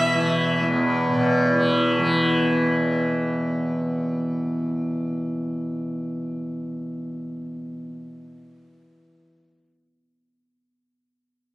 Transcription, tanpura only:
Already playing: E2 B2 E3
0.15 E3
0.61 E2
1.08 B2
1.53 E3
1.99 E3

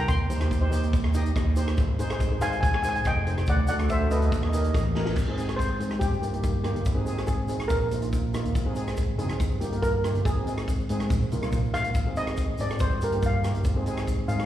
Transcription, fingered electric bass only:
0.09 D#2
0.30 D#2
0.71 D#2
1.36 D#2
1.78 G#1
2.00 G#1
2.41 G#1
3.05 F1
3.48 D2
3.68 D2
4.10 D2
4.32 D#2
4.74 A1
5.16 G#1
5.79 G#2
6.01 G1
6.75 G1
6.86 G#1
7.49 G#1
7.70 A#1
8.45 D#2
8.55 G#1
9.18 F#1
9.40 G1
10.15 G1
10.25 G#1
10.89 G#2
11.11 A#1
11.32 C2
11.53 A#1
11.75 G#1
11.95 G#1
12.60 G#1
12.80 G1
13.55 G1
13.65 G#1
14.28 G#2

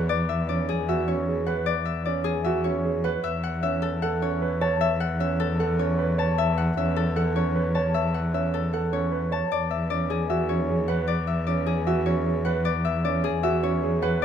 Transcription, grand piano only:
Already playing: B4
0.49 C#4
0.89 F#4
1.08 C#4
1.28 G#4
1.48 B4
2.07 C#4
2.46 F#4
2.65 C#4
2.85 G#4
3.04 B4
3.63 C#4
4.03 A4
4.22 C#4
4.42 B4
4.61 C#5
5.20 C#4
5.59 A4
5.79 C#4
5.98 B4
6.18 C#5
6.77 C#4
7.16 A4
7.36 C#4
7.56 B4
7.75 C#5
8.34 C#4
8.73 A4
8.93 C#4
9.12 B4
9.32 C#5
9.91 C#4
10.30 F#4
10.50 C#4
10.69 G#4
10.89 B4
11.48 C#4
11.87 F#4
12.07 C#4
12.26 G#4
12.46 B4
13.04 C#4
13.43 F#4
13.63 C#4
13.83 G#4
14.03 B4

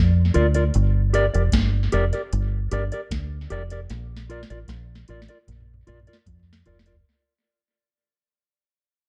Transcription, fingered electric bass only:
Already playing: F2
0.36 D2
0.75 G1
1.35 F1
1.53 G1
1.93 F1
2.33 G1
2.72 G1
3.11 D2
3.51 F1
3.90 A#1
4.50 A1
4.69 A#1
5.09 A1
5.48 A#1
5.88 A#1
6.27 F2
6.67 F1

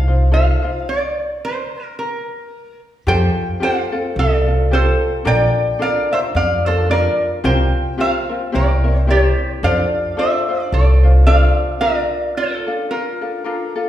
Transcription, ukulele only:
0.08 D#4 F4 C5
0.31 D#4 F4 A4 C5
0.62 D#4 F4 C5
3.07 C4 F4 G4 A4
3.60 C4 F4 G4 A4
3.92 C4 F4 A4
4.46 C4 F4 A4
4.71 C4 F4 G4 A4
5.25 D4 F4 A4 A#4
5.79 D4 F4 A4 A#4
6.11 D4 F4 A#4
6.66 D4 F4 A#4
6.89 D4 F4 A#4
7.44 C4 F4 G4 A#4
7.98 C4 F4 G4 A#4
8.29 C4 F4 A#4
8.52 C4 E4 G4 A#4
8.84 C4 E4 A#4
9.07 C4 E4 G4 A#4
9.63 D4 F4 A4 C5
10.17 D4 F4 A4 C5
10.49 D4 F4 C5
11.03 D4 F4 C5
11.27 D4 F4 A4 C5
11.81 D4 F4 A#4
12.66 D4 F4 A4
13.21 D4 F4 A4
13.44 D4 F4 A4 A#4
13.76 D4 F4 A4

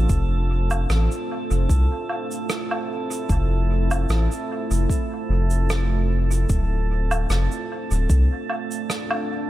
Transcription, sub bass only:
0.10 F1
0.89 A1
1.51 F1
1.69 C2
3.29 F1
4.09 A1
4.71 F1
5.29 F1
6.50 D1
7.29 F1
7.91 D1
8.10 C2

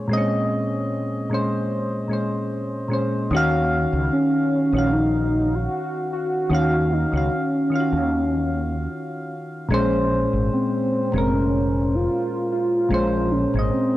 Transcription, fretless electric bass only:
3.31 D#2
3.93 C#2
4.73 A#1
6.50 D#2
7.13 C#2
7.92 D#2
9.70 A#1
10.33 G#1
11.13 F1
12.91 A#1
13.54 G#1

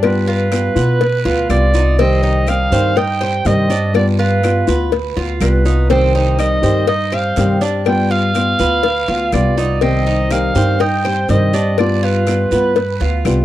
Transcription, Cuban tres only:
Already playing: D4
0.27 F4
0.77 B4
1.25 F4
1.75 D#4
1.99 C4
2.23 D#4
2.72 C5
2.97 D#4
3.21 C5
3.70 D4
4.19 F4
4.69 B4
5.17 F4
5.66 D#4
5.90 C4
6.15 D#4
6.63 C5
6.87 D#4
7.12 C5
7.61 D4
8.11 F4
8.60 B4
9.08 F4
9.58 D#4
9.82 C4
10.07 D#4
10.56 C5
10.80 D#4
11.05 C5
11.54 D4
12.03 F4
12.52 B4
13.01 F4

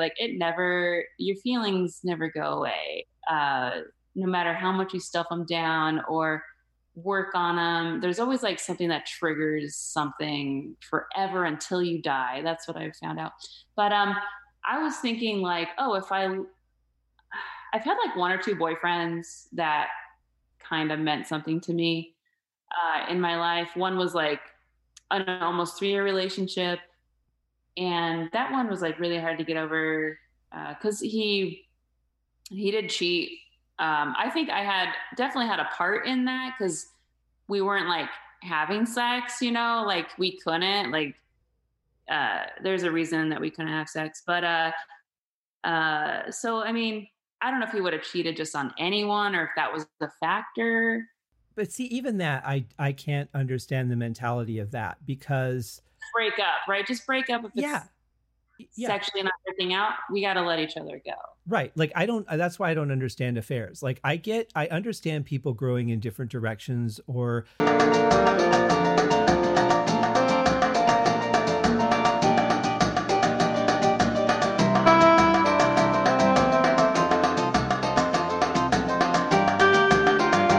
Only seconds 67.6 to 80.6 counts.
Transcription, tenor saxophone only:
Already playing: D3
68.11 G3
68.38 F3
68.70 D3
69.28 F3
70.15 C4
70.74 A#3
71.34 A3
74.86 E4
75.44 D4
76.06 C4
79.60 G4
80.20 F4

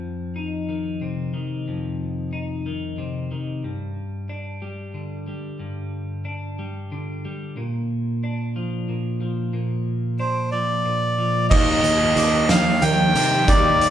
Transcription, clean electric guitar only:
Already playing: F2
0.36 D#4
0.69 D#3
1.02 C3
1.34 D#3
1.68 F2
2.33 D#4
2.66 D#3
2.98 C3
3.31 D#3
3.64 G2
4.29 D4
4.62 G3
4.94 D3
5.28 G3
5.60 G2
6.25 D4
6.59 G3
6.92 D3
7.25 G3
7.57 A#2
8.24 D4
8.56 F3
8.89 A#2
9.21 F3
9.53 A#2
10.19 D4
10.52 F3
10.85 A#2
11.18 F3
11.51 D#3
12.17 D4
12.50 G3
12.82 D#3
13.15 G3
13.48 D#3

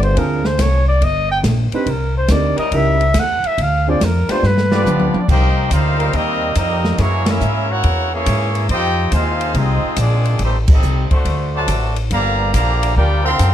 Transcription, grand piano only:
0.17 C4 D4 F4 G#4 C5
1.74 C4 D4 D#4 G4 C5
2.30 C4 D4 D#4 G4 A#4
2.74 C#4 D#4 E4 G4 A#4
3.88 C4 D4 F4 G#4 C5
4.31 B3 D4 F4 G4 D5

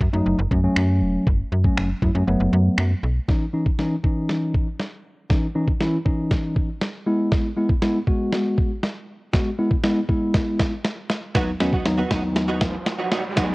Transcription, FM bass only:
0.01 F#2
0.13 F#2
0.26 F#1
0.39 F#1
0.51 F#2
0.76 F#2
1.02 E1
1.27 F#1
1.52 F#2
1.77 F#1
2.02 F#2
2.15 F#2
2.28 F#1
2.40 F#1
2.53 F#2
2.78 F#2
3.03 B1

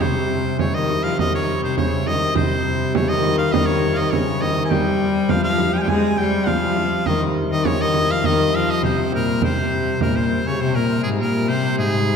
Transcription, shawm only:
0.01 C5
0.60 C#5
0.75 D#5
1.03 F5
1.20 D#5
1.35 C#5
1.64 C5
1.78 C#5
2.08 D#5
2.36 C5
2.95 C#5
3.09 D#5
3.38 F5
3.52 D#5
3.66 C#5
3.94 D#5 F5
4.11 C#5
4.41 D#5
4.65 G#5
4.71 G5
5.29 F5
5.43 F5
5.73 G5
5.78 G5 G#5
5.89 G#5
6.18 G5
6.46 F5
7.07 D#5
7.52 D#5
7.67 C#5
7.82 D#5
8.11 F5
8.26 D#5
8.55 F5
8.71 D#5
8.84 C5
9.15 A#4
9.44 C5
10.02 A#4
10.16 C5
10.47 C#5
10.61 C5
10.75 A#4
11.03 G#4
11.19 A#4
11.48 C5
11.78 G#4

